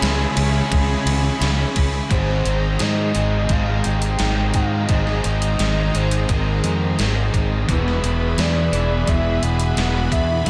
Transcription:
Already playing: C#3 E3 G#3 C#4 G#4 C#5 E5 B5
0.01 C#2 C#3 G#3 C#4, snare, ride
0.35 C#2 G#3 C#4, ride
0.70 C#2 C#3 G#3 C#4, kick, ride
1.05 C#2 G#3 C#4, ride
1.40 C#2 C#3 G#3 C#4, snare, ride
1.74 C#2 G#3 C#4, kick, ride
2.09 G#1 G#2 D#3 G#3 C4 D#4 G#4 C5 D#5 A#5, kick, closed hi-hat
2.44 G#1 G#3 C4 D#4, closed hi-hat
2.78 G#2 D#3 G#3 C4 D#4, snare, closed hi-hat
2.82 D#5
3.12 G#1 D#3 G#3 C4 D#4, closed hi-hat
3.17 G#2 G#3
3.49 G#1 G#2 D#3 G#3 C4 D#4 F5, kick, closed hi-hat
3.84 G#1 G#3 C4 D#4 G5, closed hi-hat
4.02 closed hi-hat
4.17 G#1 G#2 D#3 G#3 C4 D#4, snare, closed hi-hat
4.53 G#2 D#3 G#3 C4 D#4 F5, kick, closed hi-hat
4.88 G#1 G#2 D#3 G#3 C4 D#4 D#5, kick, closed hi-hat
5.07 snare
5.24 G#1 G#3 C4 D#4 D#5, closed hi-hat
5.42 closed hi-hat
5.58 G#1 G#2 D#3 G#3 C4 D#4, snare, closed hi-hat
5.93 G#1 G#2 D#3 G#3 C4 D#4 C5, closed hi-hat
6.11 closed hi-hat
6.28 G#1 G#2 D#3 G#3 C4 D#4 A#4, kick, closed hi-hat
6.62 F2 G#3 C4 D#4, closed hi-hat
6.97 G#1 G#2 D#3 G#3 C4 D#4, snare, closed hi-hat
7.33 G#1 D#3 G#3 C4 D#4, kick, closed hi-hat
7.67 E1 E2 B2 E3 G#3 B3 E4 G#4 B4 E5 B5, kick, closed hi-hat
7.88 snare
8.02 E1 G#3 B3 E4, closed hi-hat
8.36 E2 B2 E3 G#3 B3 E4 D5, snare, closed hi-hat
8.71 E1 E2 B2 E3 G#3 B3 E4, closed hi-hat
9.06 E1 E3 G#3 B3 E4 E5, kick, closed hi-hat
9.40 E1 G#3 B3 E4 F#5, closed hi-hat
9.60 closed hi-hat
9.75 E1 E2 B2 E3 G#3 B3 E4, snare, closed hi-hat
9.79 E3
10.10 E2 B2 E3 G#3 B3 E4 E5, kick, closed hi-hat
10.44 D2 D3 F#3 A3 A4 F#5, kick, closed hi-hat

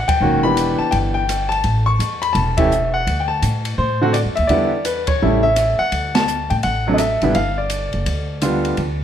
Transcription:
0.08 G5, muted upright bass stroke, kick, ride
0.20 E1 D#3 A#3 C#4 F#4
0.43 E3 B3 D4 G4 B5
0.57 hi-hat pedal, ride
0.79 A5, muted upright bass stroke
0.91 G1 G5, kick, ride
1.14 G5
1.29 cross-stick, hi-hat pedal, ride
1.49 A5, ride
1.64 A1, kick, ride
1.86 C#6
1.99 E2, hi-hat pedal, ride
2.22 B5, ride
2.33 E1 A5, kick, ride
2.57 E3 A3 C#4 G4 E5, kick, ride
2.72 hi-hat pedal
2.94 F#5
3.07 D2, kick, ride
3.20 G5
3.28 A5
3.42 A2, hi-hat pedal, ride
3.65 ride
3.78 A2 C5, kick
4.01 D3 A3 C4 F#4
4.13 D5, cross-stick, hi-hat pedal, ride
4.25 F#2
4.36 D#2 E5, ride
4.47 E2 D3 G3 B3 E4 D5, kick, ride
4.85 B4, hi-hat pedal, ride
5.07 C#5, kick, ride
5.22 A1 C#3 G3 A3 E4
5.43 E5
5.56 cross-stick, hi-hat pedal, ride
5.79 F#5, muted upright bass stroke
5.92 D2, kick, ride
6.15 A5, snare, ride
6.28 hi-hat pedal
6.50 A2 G5, ride
6.63 A1 F#5, kick, ride
6.87 C3 F#3 A3 D4
6.94 D#5
6.98 E5, cross-stick, hi-hat pedal, ride
7.22 A1 D3 G3 B3 E4, ride
7.35 G1 F5, kick, ride
7.58 D5
7.70 hi-hat pedal, ride
7.93 F#1, ride
8.06 D2, kick, ride
8.42 D3 G3 B3 F4, cross-stick, hi-hat pedal, ride
8.65 ride
8.77 D2, kick, ride

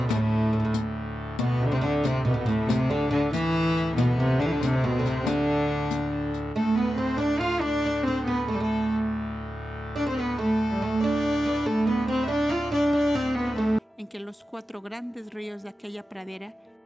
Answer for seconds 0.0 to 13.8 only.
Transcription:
Already playing: D2 A2 B2
0.08 A2 A3, riq
0.16 G3
0.21 A3
0.53 A2
0.60 A2
0.65 A2
0.74 riq
1.38 D2 A2 B2 B3, riq
1.62 C3
1.66 D3
1.71 C3 C4
1.81 D3 D4
2.04 C3 C4, riq
2.25 B2 B3
2.30 B2 C3
2.36 B2 B3
2.46 A2 A3, riq
2.67 C3 C4, riq
2.89 D3 D4
3.10 D3 D4
3.31 E3 E4, riq
3.77 riq
3.96 B2 B3, riq
4.18 C3
4.39 D3 D4
4.45 E3
4.51 D3
4.59 C3 C4, riq
4.66 D4
4.75 C4
4.84 B2
4.99 D3
5.05 C3, riq
5.26 D3 D4, riq
5.91 riq
6.34 riq
6.54 D2 A2 A3 A4
6.76 B3 B4
6.96 C4 C5
7.17 D4 D5
7.39 F4 F5
7.60 D4 D5
7.86 D4
8.03 C4 C5
8.08 C4
8.24 B3 B4
8.47 A3 A4
8.55 G3
8.60 A3 A4
9.96 D4 D5
10.07 C4 C5
10.17 B3 B4
10.21 B3
10.39 A3 A4
10.72 G3
10.82 A3
11.01 D4 D5
11.46 B3
11.66 D2 A2 A3 A4
11.87 B3 B4
12.08 C4 C5
12.23 E5
12.28 D4 D5
12.49 F4
12.72 D4 D5
12.93 D4 D5
13.15 C4
13.35 B3 B4
13.56 A3 A4

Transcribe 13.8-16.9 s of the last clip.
en que los cuatro grandes ríos de aquella pradera,